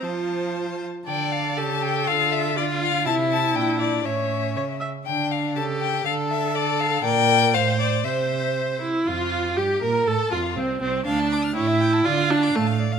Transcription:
<<
  \new Staff \with { instrumentName = "Violin" } { \time 2/4 \key f \major \tempo 4 = 121 a''4. r8 | \key d \minor g''8 f''8 a''8 g''8 | f''8 e''8 d''8 f''8 | a''8 a''8 g''8 d''8 |
e''4. r8 | g''8 f''8 a''8 g''8 | f''8 e''8 d''8 f''8 | \key f \major g''4 f''8 d''8 |
e''4. r8 | f'4 g'8 bes'8 | a'8 f'8 c'8 c'8 | a''4 g''4 |
f''2 | }
  \new Staff \with { instrumentName = "Violin" } { \time 2/4 \key f \major c''4. r8 | \key d \minor a'4 g'4 | f'4 f'4 | e'4 d'4 |
cis'4. r8 | d'4 g'4 | a'4 a'4 | \key f \major d''4 c''4 |
c''4. r8 | f'4 g'8 bes'8 | a'8 f'8 c'8 c'8 | f''16 a''16 d'''16 f'''16 cis''16 e''16 g''16 a''16 |
d''16 f''16 a''16 d'''16 a''16 f''16 d''16 f''16 | }
  \new Staff \with { instrumentName = "Viola" } { \time 2/4 \key f \major f4. r8 | \key d \minor d''4 a'4~ | a'4 f'4 | e'2 |
cis''4 cis''8 e''8 | r4 a'4 | a'2 | \key f \major bes'4 c''4 |
c''4. e'8 | f'4 g'8 bes'8 | a'8 f'8 c'8 c'8 | d'4 e'4 |
f'8 d'8 a8 r8 | }
  \new Staff \with { instrumentName = "Cello" } { \clef bass \time 2/4 \key f \major f'4. r8 | \key d \minor d4 cis4 | d2 | c4 bes,4 |
a,4 cis8 r8 | d4 cis4 | d2 | \key f \major bes,4 a,4 |
c4. r8 | f,4 g,8 bes,8 | a,8 f,8 c,8 c,8 | d,4 a,4 |
d4 a,4 | }
>>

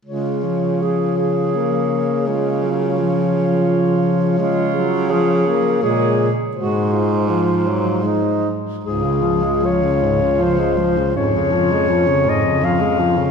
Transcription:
<<
  \new Staff \with { instrumentName = "Clarinet" } { \time 3/4 \key des \major \tempo 4 = 82 des''2. | des''2.~ | des''2 des''8 r8 | c''4 c''4 c''8 r8 |
aes'4 des''4 c''4 | des''4. ees''8 f''4 | }
  \new Staff \with { instrumentName = "Alto saxophone" } { \time 3/4 \key des \major f'4 aes'8 aes'4. | f'2. | f'4 aes'4 aes'8 r8 | ges'8 f'4. ees'8 r8 |
f'2. | des'2. | }
  \new Staff \with { instrumentName = "Tenor saxophone" } { \clef bass \time 3/4 \key des \major aes8 f4. bes4 | aes8 ges8 f2 | aes8 ges8 f8 bes8 aes8. r16 | aes4 f8 ges8 aes8 r8 |
aes,16 des16 f16 aes16 f16 des16 aes,16 des16 f16 aes16 f16 des16 | aes,16 des16 f16 aes16 f16 des16 aes,16 des16 f16 aes16 f16 des16 | }
  \new Staff \with { instrumentName = "Baritone saxophone" } { \clef bass \time 3/4 \key des \major des2.~ | des2. | des2 bes,8 r8 | aes,2~ aes,8 r8 |
des,2. | f,2. | }
>>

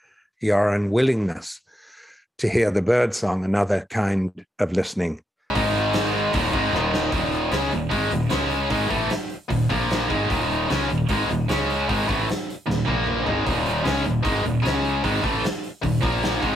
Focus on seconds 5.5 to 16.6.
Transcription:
<<
  \new Staff \with { instrumentName = "Distorted electric guitar" } { \clef bass \time 4/4 \key bes \dorian \tempo 4 = 152 <aes, ees aes>2 <ees, bes, ees>8 <aes, ees aes>8 <ees, bes, ees>4 | <ees, bes, ees>4 <des aes des'>8 <ees, bes,>8 <aes, ees aes>8 <ees, bes,>8 <des aes des'>4 | <aes, ees aes>8 <a, fes a>8 r4 <ees, bes,>8 <bes, f bes>4 <aes, ees aes>8 | <ees, bes, ees>4 <des aes des'>8 <ees, bes,>8 <aes, ees aes>8 <ees, bes,>8 <des aes des'>4 |
<aes, ees aes>8 <a, fes a>8 r4 <ees, bes,>8 <bes, f bes>4 <aes, ees aes>8 | <ees, bes, ees>4 <des aes des'>8 <ees, bes,>8 <aes, ees aes>8 <ees, bes,>8 <des aes des'>4 | <aes, ees aes>8 <a, fes a>8 r4 <ees, bes,>8 <bes, f bes>4 <aes, ees aes>8 | }
  \new Staff \with { instrumentName = "Distorted electric guitar" } { \clef bass \time 4/4 \key bes \dorian <aes, ees aes>2 <ees, bes, ees>8 <aes, ees aes>8 <ees, bes, ees>4 | <ees, bes, ees>4 <des aes des'>8 <ees, bes,>8 <aes, ees aes>8 <ees, bes,>8 <des aes des'>4 | <aes, ees aes>8 <a, fes a>8 r4 <ees, bes,>8 <bes, f bes>4 <aes, ees aes>8 | <ees, bes, ees>4 <des aes des'>8 <ees, bes,>8 <aes, ees aes>8 <ees, bes,>8 <des aes des'>4 |
<aes, ees aes>8 <a, fes a>8 r4 <ees, bes,>8 <bes, f bes>4 <aes, ees aes>8 | <ees, bes, ees>4 <des aes des'>8 <ees, bes,>8 <aes, ees aes>8 <ees, bes,>8 <des aes des'>4 | <aes, ees aes>8 <a, fes a>8 r4 <ees, bes,>8 <bes, f bes>4 <aes, ees aes>8 | }
  \new Staff \with { instrumentName = "Fretless electric bass" } { \clef bass \time 4/4 \key bes \dorian aes,,2 ees,,8 aes,,8 ees,,4 | ees,,4 des,8 ees,,8 aes,,8 ees,,8 des,4 | aes,,8 a,,8 r4 ees,,8 bes,,4 aes,,8 | ees,,4 des,8 ees,,8 aes,,8 ees,,8 des,4 |
aes,,8 a,,8 r4 ees,,8 bes,,4 aes,,8 | ees,,4 des,8 ees,,8 aes,,8 ees,,8 des,4 | aes,,8 a,,8 r4 ees,,8 bes,,4 aes,,8 | }
  \new DrumStaff \with { instrumentName = "Drums" } \drummode { \time 4/4 <hho bd>4 <hho sn>4 <hho bd>8 bd8 sn8 sn8 | <hho bd>8 hho8 <hho sn>8 hho8 <hho bd>8 hho8 <hho sn>8 hho8 | <hho bd>8 <hho bd>8 <hho sn>8 hho8 <hho bd>8 <hho bd>8 <hho sn>8 <hho bd>8 | <hho bd>8 hho8 <hho sn>8 hho8 <hho bd>8 hho8 <hho sn>8 hho8 |
<hho bd>8 <hho bd>8 <hho sn>8 hho8 sn8 tommh8 toml8 tomfh8 | <hho bd>8 hho8 <hho sn>8 hho8 <hho bd>8 hho8 <hho sn>8 hho8 | <hho bd>8 <hho bd>8 <hho sn>8 hho8 <hho bd>8 <hho bd>8 <hho sn>8 <hho bd>8 | }
>>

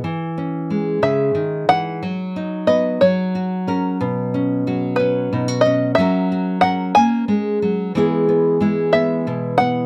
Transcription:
<<
  \new Staff \with { instrumentName = "Five-string banjo" } { \time 6/8 \key b \major \tempo 4. = 61 r4. e''4 fis''8~ | fis''4 dis''8 cis''4 r8 | r4. b'4 dis''8 | e''4 fis''8 gis''4 r8 |
r4. e''4 fis''8 | }
  \new Staff \with { instrumentName = "Nylon-string guitar" } { \time 6/8 \key b \major << { r8 cis'2~ cis'8 | r8 dis'8 b'8 r8 fis'8 ais'8 | r8 cis'8 fis'8 cis'8 dis'16 fis'16 cis'8 | <cis' fis' ais'>8 fis'8 ais'2 |
<gis b e' gis'>8 b8 e'8 b8 e'8 b8 | } \\ { e4 gis8 cis8 dis8 e8 | fis4 b8 fis4 cis'8 | b,4 fis4 b,4 | fis4 cis'8 ais8 gis8 fis8 |
e4 gis4 b,4 | } >> }
>>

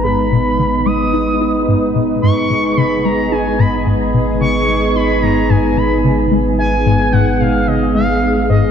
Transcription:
<<
  \new Staff \with { instrumentName = "Analog synth lead" } { \time 4/4 \key gis \minor \tempo 4 = 110 b''4. dis'''2 r8 | cis'''4 b''8 ais''8 gis''8 b''8 r4 | cis'''4 b''8 ais''8 gis''8 b''8 r4 | gis''4 fis''8 eis''8 dis''8 eis''4 dis''8 | }
  \new Staff \with { instrumentName = "Analog synth pad" } { \time 4/4 \key gis \minor << { b'1 | gis'1~ | gis'1~ | gis'1 | } \\ { <gis b dis'>1~ | <gis b dis'>1~ | <gis b dis'>1~ | <gis b dis'>1 | } >> }
  \new Staff \with { instrumentName = "Synth arpeggio sound" } { \clef bass \time 4/4 \key gis \minor gis,8 b,8 cis8 gis8 dis'8 dis'8 gis,8 b,8 | gis,8 b,8 cis8 gis8 dis'8 gis,8 gis,8 b,8 | cis8 gis8 dis'8 gis,8 gis,8 b,8 cis8 gis8 | dis'8 gis,8 gis,8 b,8 cis8 gis8 dis'8 gis,8 | }
  \new Staff \with { instrumentName = "Sub bass" } { \clef bass \time 4/4 \key gis \minor gis,,1 | gis,,1~ | gis,,1~ | gis,,1 | }
>>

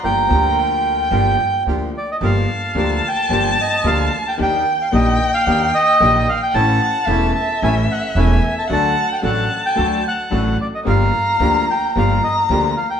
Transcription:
<<
  \new Staff \with { instrumentName = "Violin" } { \time 4/4 \key g \minor \tempo 4 = 111 bes''4 g''2~ g''8 r8 | a''1 | g''1 | fis''4 e''2. |
fis''4 a''2~ a''8 r8 | bes''2 bes''2 | }
  \new Staff \with { instrumentName = "Bandoneon" } { \time 4/4 \key g \minor g''2. r8 d''16 ees''16 | f''4. g''4 ees''8 f''8. g''16 | g''8. f''16 ees''8. f''8. ees''4 f''16 g''16 | a''4. a''8 aes''8 fis''8 aes''8. a''16 |
a''8. g''16 fis''8. g''8. fis''4 d''16 ees''16 | f''4. g''8 f''8 ees''8 r8 f''16 g''16 | }
  \new Staff \with { instrumentName = "Bandoneon" } { \time 4/4 \key g \minor <f' g' bes'>8 <f' g' bes'>4. <f' g' bes'>8 r8 <f' g' bes'>8 r8 | <f' g' bes'>8 r8 <f' g' bes'>8 r8 <f' g' bes'>8 r8 <f' g' bes'>8 r8 | <d' ees' g'>8 r8 <d' ees' g'>8 r8 <d' ees' g'>8 r8 <d' ees' g'>8 r8 | <cis' e' a'>8 r8 <cis' e' a'>8 r8 <cis' e' a'>8 r8 <cis' e' a'>8 r8 |
<d' fis' a'>8 r8 <d' fis' a'>8 r8 <d' fis' a'>8 r8 <d' fis' a'>8 r8 | <bes f' g'>8 r8 <bes f' g'>8 r8 <bes f' g'>8 r8 <bes f' g'>8 r8 | }
  \new Staff \with { instrumentName = "Grand piano" } { \time 4/4 \key g \minor <g,, g, f bes d' g'>8 <d, d f bes d' g'>4. <g,, g, f bes d' g'>8 r8 <d, d f bes d' g'>8 r8 | <g,, g, f bes d' g'>8 r8 <d, d f bes d' g'>8 r8 <g,, g, f bes d' g'>8 r8 <d, d f bes d' g'>8 r8 | <ees, ees bes d' g'>8 r8 <bes,, bes, ees bes d' g'>8 r8 <ees, ees bes d' g'>8 r8 <bes,, bes, ees bes d' g'>8 r8 | <a,, a, e a cis' a'>8 r8 <e,, e, e a cis' a'>8 r8 <a,, a, e a cis' a'>8 r8 <e,, e, e a cis' a'>8 r8 |
<d, d fis a d' a'>8 r8 <a,, a, fis a d' a'>8 r8 <d, d fis a d' a'>8 r8 <a,, a, fis a d' a'>8 r8 | <g,, g, f bes d' g'>8 r8 <d, d f bes d' g'>8 r8 <g,, g, f bes d' g'>8 r8 <d, d f bes d' g'>8 r8 | }
  \new Staff \with { instrumentName = "Upright bass" } { \clef bass \time 4/4 \key g \minor g,,8 d,4. g,,8 r8 d,8 r8 | g,,8 r8 d,8 r8 g,,8 r8 d,8 r8 | ees,8 r8 bes,,8 r8 ees,8 r8 bes,,8 r8 | a,,8 r8 e,,8 r8 a,,8 r8 e,,8 r8 |
d,8 r8 a,,8 r8 d,8 r8 a,,8 r8 | g,,8 r8 d,8 r8 g,,8 r8 d,8 r8 | }
>>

